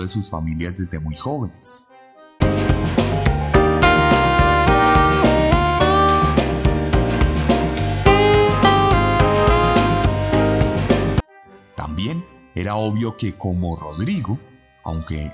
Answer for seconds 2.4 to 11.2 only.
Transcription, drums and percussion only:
2.41 kick medium
2.41 ride medium
2.41 muted conga soft
2.41 high conga medium
2.56 snare soft
2.69 kick loud
2.69 ride medium
2.69 muted conga soft
2.84 snare soft
2.84 high conga medium
2.98 snare loud
2.98 ride medium
2.98 muted conga soft
3.12 high conga medium
3.25 kick loud
3.25 ride medium
3.54 kick loud
3.54 ride medium
3.54 low conga medium
3.82 kick medium
3.82 ride medium
3.82 muted conga soft
3.96 high conga medium
4.10 snare loud
4.10 ride medium
4.10 muted conga soft
4.25 high conga medium
4.38 kick medium
4.38 ride medium
4.38 muted conga soft
4.38 low conga medium
4.66 kick medium
4.66 ride medium
4.66 muted conga soft
4.66 high conga medium
4.82 snare soft
4.95 kick loud
4.95 ride medium
4.95 muted conga soft
5.09 snare soft
5.09 high conga medium
5.24 snare loud
5.24 ride medium
5.24 muted conga soft
5.37 high conga medium
5.52 kick loud
5.52 ride medium
5.52 muted conga soft
5.79 ride medium
5.79 muted conga soft
5.79 low conga medium
6.08 ride medium
6.22 snare soft
6.22 high conga medium
6.36 snare loud
6.36 ride medium
6.36 muted conga soft
6.51 high conga medium
6.64 kick medium
6.64 ride medium
6.64 low conga medium
6.93 kick medium
6.93 ride medium
6.93 high conga medium
7.08 snare soft
7.21 kick loud
7.21 ride medium
7.21 muted conga soft
7.35 snare soft
7.35 high conga medium
7.49 snare loud
7.49 ride medium
7.49 muted conga soft
7.63 high conga medium
7.77 open hi-hat medium
7.77 ride medium
7.77 muted conga soft
8.06 kick loud
8.06 hi-hat pedal medium
8.06 ride medium
8.06 muted conga soft
8.06 low conga medium
8.34 kick medium
8.34 ride medium
8.34 muted conga soft
8.48 snare soft
8.48 high conga medium
8.63 snare loud
8.63 ride medium
8.77 high conga medium
8.91 kick medium
8.91 ride medium
8.91 muted conga soft
8.91 low conga medium
9.19 kick medium
9.19 ride medium
9.19 muted conga soft
9.19 high conga medium
9.34 snare soft
9.47 kick medium
9.47 ride medium
9.47 muted conga soft
9.62 snare soft
9.62 high conga medium
9.76 snare medium
9.76 ride medium
9.76 muted conga soft
9.90 high conga medium
10.04 kick loud
10.04 ride medium
10.04 muted conga soft
10.33 ride medium
10.33 low conga medium
10.61 kick medium
10.61 ride medium
10.75 snare soft
10.75 high conga medium
10.90 snare loud
10.90 ride medium
10.90 muted conga soft
11.04 high conga medium

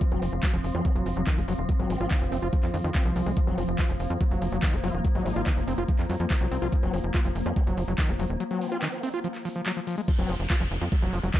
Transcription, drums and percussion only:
0.01 kick loud
0.01 closed hi-hat medium
0.12 closed hi-hat soft
0.22 open hi-hat loud
0.33 closed hi-hat soft
0.43 kick loud
0.43 clap loud
0.43 closed hi-hat medium
0.54 closed hi-hat soft
0.64 open hi-hat loud
0.85 kick loud
0.85 closed hi-hat medium
0.96 closed hi-hat soft
1.06 open hi-hat loud
1.17 closed hi-hat soft
1.27 kick loud
1.27 clap loud
1.27 closed hi-hat loud
1.37 closed hi-hat soft
1.48 open hi-hat loud
1.69 kick loud
1.69 closed hi-hat medium
1.79 closed hi-hat soft
1.90 open hi-hat loud
2.11 kick loud
2.11 clap loud
2.11 closed hi-hat medium
2.21 closed hi-hat soft
2.32 open hi-hat loud
2.42 closed hi-hat soft
2.53 kick loud
2.53 closed hi-hat medium
2.63 clap soft
2.63 closed hi-hat soft
2.74 open hi-hat loud
2.84 closed hi-hat soft
2.95 kick loud
2.95 clap loud
2.95 closed hi-hat medium
3.05 closed hi-hat soft
3.16 open hi-hat loud
3.26 open hi-hat medium
3.37 kick loud
3.37 closed hi-hat medium
3.47 closed hi-hat soft
3.58 open hi-hat loud
3.68 closed hi-hat soft
3.79 kick loud
3.79 clap loud
3.79 closed hi-hat medium
3.89 closed hi-hat soft
4.00 open hi-hat loud
4.10 closed hi-hat soft
4.21 kick loud
4.21 closed hi-hat medium
4.31 closed hi-hat soft
4.42 open hi-hat loud
4.52 closed hi-hat soft
4.63 kick loud
4.63 clap loud
4.63 closed hi-hat medium
4.73 closed hi-hat soft
4.84 open hi-hat loud
4.94 closed hi-hat soft
5.05 kick loud
5.05 closed hi-hat loud
5.15 closed hi-hat soft
5.26 open hi-hat loud
5.36 closed hi-hat soft
5.47 kick loud
5.47 clap loud
5.47 closed hi-hat medium
5.57 closed hi-hat soft
5.68 open hi-hat loud
5.78 closed hi-hat soft
5.89 kick loud
5.89 closed hi-hat medium
5.99 clap soft
5.99 closed hi-hat soft
6.09 open hi-hat medium
6.20 closed hi-hat soft
6.30 kick loud
6.30 clap loud
6.30 closed hi-hat loud
6.41 closed hi-hat soft
6.51 open hi-hat loud
6.62 open hi-hat medium
6.72 kick loud
6.72 closed hi-hat loud
6.83 closed hi-hat soft
6.93 open hi-hat loud
7.14 kick loud
7.14 clap loud
7.14 closed hi-hat medium
7.25 closed hi-hat soft
7.35 open hi-hat loud
7.46 closed hi-hat soft
7.56 kick loud
7.56 closed hi-hat loud
7.67 closed hi-hat soft
7.77 open hi-hat loud
7.88 closed hi-hat soft
7.98 kick loud
7.98 clap loud
7.98 closed hi-hat loud
8.09 closed hi-hat soft
8.19 open hi-hat medium
8.30 closed hi-hat soft
8.40 closed hi-hat loud
8.51 closed hi-hat soft
8.61 open hi-hat loud
8.72 closed hi-hat soft
8.82 clap loud
8.82 closed hi-hat medium
8.93 closed hi-hat soft
9.03 open hi-hat loud
9.14 closed hi-hat soft
9.24 closed hi-hat loud
9.35 clap soft
9.35 closed hi-hat soft
9.45 open hi-hat loud
9.56 closed hi-hat soft
9.66 clap loud
9.66 closed hi-hat loud
9.77 closed hi-hat soft
9.87 open hi-hat loud
9.98 open hi-hat medium
10.08 kick loud
10.08 closed hi-hat medium
10.08 crash loud
10.19 closed hi-hat medium
10.29 open hi-hat loud
10.40 closed hi-hat medium
10.50 kick loud
10.50 clap loud
10.50 closed hi-hat medium
10.61 closed hi-hat medium
10.71 open hi-hat loud
10.82 closed hi-hat medium
10.92 kick loud
10.92 closed hi-hat medium
11.03 closed hi-hat medium
11.13 open hi-hat loud
11.23 closed hi-hat medium
11.34 kick loud
11.34 clap loud
11.34 closed hi-hat medium

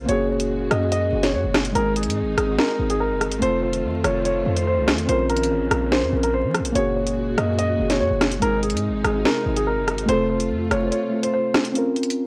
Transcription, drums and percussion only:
0.09 closed hi-hat medium
0.40 closed hi-hat medium
0.71 cross-stick medium
0.71 closed hi-hat medium
0.92 closed hi-hat medium
1.23 snare medium
1.23 closed hi-hat medium
1.54 cross-stick medium
1.54 snare loud
1.54 closed hi-hat medium
1.65 closed hi-hat medium
1.75 closed hi-hat medium
1.96 closed hi-hat medium
2.03 closed hi-hat medium
2.10 closed hi-hat medium
2.38 cross-stick medium
2.38 closed hi-hat medium
2.59 snare loud
2.90 closed hi-hat medium
3.21 cross-stick medium
3.21 closed hi-hat medium
3.31 closed hi-hat medium
3.42 closed hi-hat medium
3.73 closed hi-hat medium
4.04 cross-stick medium
4.04 closed hi-hat medium
4.25 closed hi-hat medium
4.57 closed hi-hat medium
4.88 cross-stick medium
4.88 snare loud
4.88 closed hi-hat medium
4.98 closed hi-hat medium
5.09 closed hi-hat medium
5.29 closed hi-hat medium
5.36 closed hi-hat medium
5.43 closed hi-hat medium
5.71 cross-stick loud
5.71 closed hi-hat medium
5.92 snare loud
6.23 closed hi-hat medium
6.54 cross-stick medium
6.54 closed hi-hat medium
6.65 closed hi-hat medium
6.75 closed hi-hat medium
7.07 closed hi-hat medium
7.38 cross-stick loud
7.38 closed hi-hat medium
7.59 closed hi-hat medium
7.90 snare medium
7.90 closed hi-hat medium
8.21 cross-stick medium
8.21 snare loud
8.21 closed hi-hat medium
8.32 closed hi-hat medium
8.42 closed hi-hat medium
8.63 closed hi-hat medium
8.70 closed hi-hat medium
8.77 closed hi-hat medium
9.04 cross-stick loud
9.04 closed hi-hat medium
9.25 snare loud
9.57 closed hi-hat medium
9.88 cross-stick medium
9.88 closed hi-hat medium
9.98 closed hi-hat medium
10.09 closed hi-hat medium
10.40 closed hi-hat medium
10.71 cross-stick medium
10.71 closed hi-hat medium
10.92 closed hi-hat medium
11.23 closed hi-hat medium
11.54 cross-stick medium
11.54 snare loud
11.54 closed hi-hat medium
11.65 closed hi-hat medium
11.75 closed hi-hat medium
11.96 closed hi-hat medium
12.03 closed hi-hat medium
12.10 closed hi-hat medium

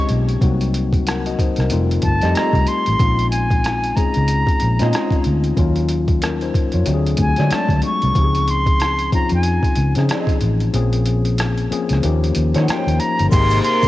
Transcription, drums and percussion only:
0.09 closed hi-hat medium
0.29 closed hi-hat soft
0.41 kick loud
0.41 closed hi-hat medium
0.61 closed hi-hat soft
0.74 closed hi-hat medium
0.93 kick medium
0.93 closed hi-hat soft
1.07 cross-stick medium
1.07 closed hi-hat medium
1.26 closed hi-hat soft
1.39 kick medium
1.39 closed hi-hat medium
1.56 cross-stick soft
1.56 closed hi-hat soft
1.70 closed hi-hat medium
1.91 closed hi-hat soft
2.02 kick medium
2.02 closed hi-hat medium
2.22 cross-stick soft
2.22 closed hi-hat soft
2.35 cross-stick loud
2.35 closed hi-hat medium
2.53 kick medium
2.53 closed hi-hat soft
2.67 closed hi-hat medium
2.86 closed hi-hat soft
2.99 kick loud
2.99 closed hi-hat medium
3.19 closed hi-hat soft
3.32 closed hi-hat medium
3.51 kick medium
3.51 closed hi-hat soft
3.64 cross-stick medium
3.64 closed hi-hat medium
3.84 closed hi-hat soft
3.97 kick medium
3.97 closed hi-hat medium
4.14 closed hi-hat soft
4.28 closed hi-hat medium
4.47 kick medium
4.47 closed hi-hat soft
4.60 closed hi-hat medium
4.79 cross-stick soft
4.79 closed hi-hat soft
4.93 cross-stick loud
4.93 closed hi-hat medium
5.11 kick medium
5.11 closed hi-hat soft
5.24 closed hi-hat medium
5.44 closed hi-hat soft
5.57 kick loud
5.57 closed hi-hat medium
5.76 closed hi-hat soft
5.89 closed hi-hat medium
6.08 kick medium
6.08 closed hi-hat soft
6.22 cross-stick loud
6.22 closed hi-hat medium
6.41 closed hi-hat soft
6.54 kick medium
6.54 closed hi-hat medium
6.72 closed hi-hat soft
6.86 closed hi-hat medium
7.07 closed hi-hat soft
7.17 kick medium
7.17 closed hi-hat medium
7.36 cross-stick soft
7.36 closed hi-hat soft
7.50 cross-stick loud
7.50 closed hi-hat medium
7.68 kick medium
7.68 closed hi-hat soft
7.82 closed hi-hat medium
8.02 closed hi-hat soft
8.15 kick loud
8.15 closed hi-hat medium
8.35 closed hi-hat soft
8.48 closed hi-hat medium
8.66 kick medium
8.66 closed hi-hat soft
8.80 cross-stick medium
8.80 closed hi-hat medium
8.99 closed hi-hat soft
9.12 kick medium
9.12 closed hi-hat medium
9.29 closed hi-hat soft
9.43 closed hi-hat medium
9.63 kick medium
9.63 closed hi-hat soft
9.75 closed hi-hat medium
9.95 cross-stick soft
9.95 closed hi-hat soft
10.09 cross-stick loud
10.09 closed hi-hat medium
10.27 kick medium
10.27 closed hi-hat soft
10.41 closed hi-hat medium
10.60 closed hi-hat soft
10.74 closed hi-hat medium
10.93 closed hi-hat soft
11.06 closed hi-hat medium
11.25 closed hi-hat soft
11.38 cross-stick medium
11.38 closed hi-hat medium
11.58 closed hi-hat soft
11.72 closed hi-hat medium
11.89 cross-stick soft
11.89 closed hi-hat soft
12.03 closed hi-hat medium
12.24 closed hi-hat soft
12.35 closed hi-hat medium
12.54 cross-stick soft
12.54 closed hi-hat soft
12.68 cross-stick loud
12.68 closed hi-hat medium
12.88 closed hi-hat soft
13.00 closed hi-hat medium
13.19 closed hi-hat soft
13.32 kick loud
13.32 closed hi-hat medium
13.32 crash loud
13.32 shaker medium
13.50 closed hi-hat medium
13.50 shaker soft
13.64 closed hi-hat medium
13.82 kick medium
13.82 closed hi-hat soft
13.82 shaker soft

